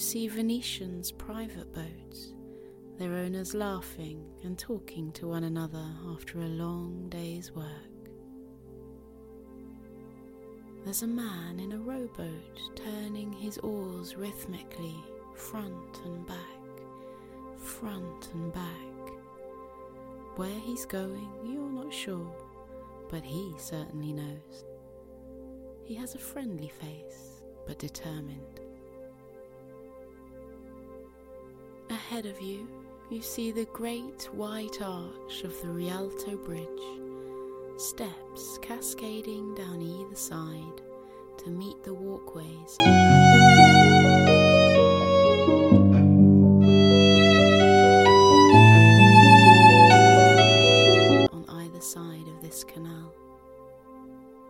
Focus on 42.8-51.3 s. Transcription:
<<
  \new Staff \with { instrumentName = "Violin" } { \time 3/4 \key fis \dorian \tempo 4 = 64 fis''4. dis''8 cis''4 | r4 e''4 fis''8 b''8 | a''4. fis''8 e''4 | }
  \new Staff \with { instrumentName = "Grand piano" } { \time 3/4 \key fis \dorian fis,16 cis16 ais16 dis'16 gis'16 cis''16 ais'16 cis''16 ais'16 cis''16 gis'16 dis'16 | g,16 d16 g16 d'16 g'16 b'16 g'16 d''16 g'16 b'16 g'16 d'16 | a,16 e16 g16 cis'16 fis'16 b'16 g'16 cis''16 g'16 b'16 fis'16 cis'16 | }
>>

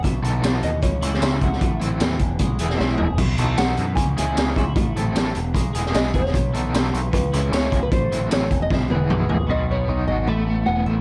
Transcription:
<<
  \new Staff \with { instrumentName = "Nylon-string guitar" } { \time 4/4 \key e \major \tempo 4 = 152 e''4. dis''8 cis''4 e''8 fis''8~ | fis''8 r2 r8 e''8 e''8~ | e''4 fis''4 gis''8 gis''4 e''8~ | e''8 r2 r8 dis''8 cis''8~ |
cis''2 b'4 cis''8. b'16 | c''4 cis''8. dis''16 e''8 b'4. | dis''8 cis''4 dis''8 e''4 fis''8 e''8 | }
  \new Staff \with { instrumentName = "Overdriven electric guitar" } { \time 4/4 \key e \major r8 <fis b dis' a'>8 <fis b dis' a'>8 r4 <cis gis cis' e'>8 <cis gis cis' e'>8 r8 | r8 <e a c' e'>8 <e a c' e'>8 r4 <e gis b e'>8 <e gis b e'>8 r8 | r8 <fis b dis' a'>8 <fis b dis' a'>8 r4 <gis cis' e' gis'>8 <gis cis' e' gis'>8 r8 | r8 <a c' e' a'>8 <a c' e' a'>8 r4 <gis b e' gis'>8 <gis b e' gis'>8 r8 |
r8 <fis b dis' a'>8 <fis b dis' a'>8 r4 <cis gis cis' e'>8 <cis gis cis' e'>8 r8 | r8 <e a c' e'>8 <e a c' e'>8 r4 <e gis b e'>8 <e gis b e'>8 r8 | b,8 b8 dis'8 fis'8 a8 a8 b8 a8 | }
  \new Staff \with { instrumentName = "Clean electric guitar" } { \clef bass \time 4/4 \key e \major b,8 e8 e8 b8 cis8 e'8 dis'8 e'8 | a,8 fis8 fis8 e,8 gis8 gis'8 b8 gis'8 | b,8 e8 e8 b8 cis8 e'8 dis'8 e'8 | a,8 fis8 fis8 e,8 gis8 gis'8 b8 gis'8 |
b,8 e8 e8 b8 cis8 e'8 dis'8 e'8 | a,8 fis8 fis8 e,8 gis8 gis'8 b8 gis'8 | <b, fis b dis' fis'>2 <a, e a b e'>2 | }
  \new Staff \with { instrumentName = "Picked electric bass" } { \clef bass \time 4/4 \key e \major b,,8 b,,8 b,,8 dis,8 cis,8 cis,8 cis,8 cis,8 | a,,8 a,,8 dis,8 e,,8 b,,8 e,,8 b,,8 e,,8 | b,,8 b,,8 b,,8 fis,8 cis,8 cis,8 cis,8 cis,8 | a,,8 a,,8 a,,8 e,,8 b,,8 e,,8 b,,8 e,,8 |
b,,8 b,,8 b,,8 b,,8 cis,8 cis,8 cis,8 cis,8 | a,,8 a,,8 a,,8 e,,8 b,,8 e,,8 b,,8 a,,8 | b,,4 b,,8 gis,,8 a,,4 e,,8 a,,8 | }
  \new DrumStaff \with { instrumentName = "Drums" } \drummode { \time 4/4 <hh bd>8 hh8 <hh sn tamb>8 hh8 <hh bd>8 hh16 sn16 <hh sn tamb>8 <hh bd>16 sn16 | <hh bd>8 hh8 <hh sn tamb>8 <hh bd>8 <hh bd>8 hh16 sn16 sn8 tomfh8 | <cymc hh bd>8 hh8 <hh sn tamb>8 hh8 <hh bd>8 hh8 <hh sn tamb>8 <hh bd>8 | <hh bd>8 hh8 <hh sn tamb>8 hh8 <hh bd>8 hh16 sn16 <hh sn tamb>8 <hh bd>16 sn16 |
<hh bd>8 hh8 <hh sn tamb>8 hh8 <hh bd>8 hh8 <hh sn tamb>8 <hh bd>8 | <hh bd>8 hh8 <hh sn tamb>8 <hh bd>8 <bd sn>8 tommh8 toml8 tomfh8 | r4 r4 r4 r4 | }
>>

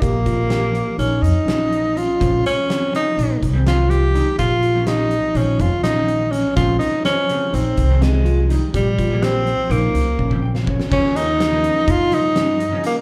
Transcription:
<<
  \new Staff \with { instrumentName = "Tenor saxophone" } { \time 9/8 \key bes \dorian \tempo 4. = 83 bes2 des'8 ees'4. f'8~ | f'8 des'4 ees'4 r8 f'8 g'4 | f'4 ees'4 des'8 f'8 ees'4 des'8 | f'8 ees'8 des'4 c'4 aes4 r8 |
g4 c'4 bes4. r4 | des'8 ees'4. f'8 ees'4. bes8 | }
  \new Staff \with { instrumentName = "Tine electric piano" } { \time 9/8 \key bes \dorian g'8 f'8 g'4 ees'4 des'4 des'8 | des'4 c'4 ees'4 c'8 f'8 ees'8 | g'8 f'8 g'4 ees'4 des'4 des'8 | des'4 c''4 ees'4 c'8 f'8 ees'8 |
g'8 f'8 g'4 ees'4 des'4 des'8 | des'8 ees'4 des'8 ees'4 des'8 ees'4 | }
  \new Staff \with { instrumentName = "Hollow-body jazz guitar" } { \clef bass \time 9/8 \key bes \dorian << { r1 r8 | r1 r8 | r1 r8 | r1 r8 |
r2. r8 g''16 f''16 des''8 | r1 r8 | } \\ { r1 r8 | <des f aes c'>4 r8 <des f aes c'>8 r8. <ees g aes c'>8. r8 <ees g aes ees'>8 | r8. <f g bes des'>8. r8 <ees f aes c'>8. r8 <ees f aes c'>8. r8 | <des f aes c'>4 r8 <des f aes c'>8 r8. <ees g aes c'>8. r8 <ees g aes ees'>8 |
r8. <des f g bes>8. r8 <des f g c'>8. r8 <des f g c'>8. r8 | <des f g bes>8. r8 <des f g bes>8. r8 <des f g bes>8. r8 <des f g des'>8. | } >> }
  \new Staff \with { instrumentName = "Upright bass" } { \clef bass \time 9/8 \key bes \dorian bes,,2 bes,,8 f,16 r16 bes,,4. | bes,,8 r4. bes,,8 c,2 | bes,,2 bes,,8 f,16 r16 bes,,4. | bes,,8 r4. bes,,8 c,2 |
bes,,2 bes,,8 des,16 r16 bes,,4. | ees,2 g,2 r8 | }
  \new DrumStaff \with { instrumentName = "Drums" } \drummode { \time 9/8 <hh bd>8 <hh bd>8 <hh sn>8 hh8 hh8 hh8 <hh sn>8 hh8 hh8 | <hh bd>8 <hh sn>8 <hh sn>8 hh8 hh8 <hh bd>8 <hh sn>8 hh8 hh8 | <hh bd>8 hh8 <hh sn>8 hh8 hh8 <hh bd>8 <hh sn>8 hh8 <hh sn>8 | <hh bd>8 <hh sn>8 <hh sn>8 hh8 hh8 <hh bd>8 <hh sn>8 hh8 hh8 |
<hh bd>8 <hh bd>8 <hh sn>8 <hh sn>8 hh8 hh8 bd16 bd8 sn16 bd16 sn16 | <cymc bd>8 hh8 <hh sn>8 hh8 <hh bd>8 hh8 <hh sn>8 hh8 hh8 | }
>>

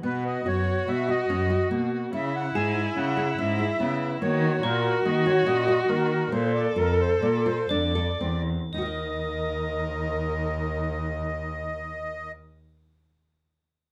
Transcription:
<<
  \new Staff \with { instrumentName = "Crotales" } { \time 5/4 \key ees \phrygian \tempo 4 = 139 << { r1 r4 | r1 r4 | r1 r4 | r1 r4 |
bes''''1~ bes''''4~ | bes''''1~ bes''''4 | } \\ { r1 r4 | r4 fes''''2~ fes''''16 r4. r16 | r4 aes''''2~ aes''''16 r4. r16 | r2. a''''2~ |
a''''16 r1 r8. | r1 r4 | } >> }
  \new Staff \with { instrumentName = "Accordion" } { \time 5/4 \key ees \phrygian b'8 dis''8 cis''4 fes''8 dis''4. r4 | fes''8 ges''8 aes''4 ges''4 fes''4. r8 | des''4 bes'4 ees''8 des''8 ees''4 bes'4 | c''8 d''8 bes'8 c''8 d''8 c''8 d''4. r8 |
ees''1~ ees''4~ | ees''1~ ees''4 | }
  \new Staff \with { instrumentName = "Viola" } { \time 5/4 \key ees \phrygian fis'1~ fis'4 | fes'1~ fes'4 | ges'1~ ges'4 | a'1~ a'8 r8 |
bes'1~ bes'4~ | bes'1~ bes'4 | }
  \new Staff \with { instrumentName = "Nylon-string guitar" } { \time 5/4 \key ees \phrygian b4 fis'4 b8 fis'8 cis'8 fis'8 bes4 | des'4 aes'4 des'8 aes'8 des'8 aes'8 ces'4 | bes4 ges'4 bes8 ges'8 des'8 ges'8 bes4 | bes4 f'4 bes8 f'8 d'8 a'8 c'4 |
<ees' ges' bes' ees''>1~ <ees' ges' bes' ees''>4~ | <ees' ges' bes' ees''>1~ <ees' ges' bes' ees''>4 | }
  \new Staff \with { instrumentName = "Cello" } { \clef bass \time 5/4 \key ees \phrygian b,4 fis,4 b,4 fis,4 b,4 | des4 aes,4 des4 aes,4 des4 | ees4 bes,4 ees4 bes,4 ees4 | bes,4 f,4 bes,4 f,4 fes,4 |
ees,1~ ees,4~ | ees,1~ ees,4 | }
>>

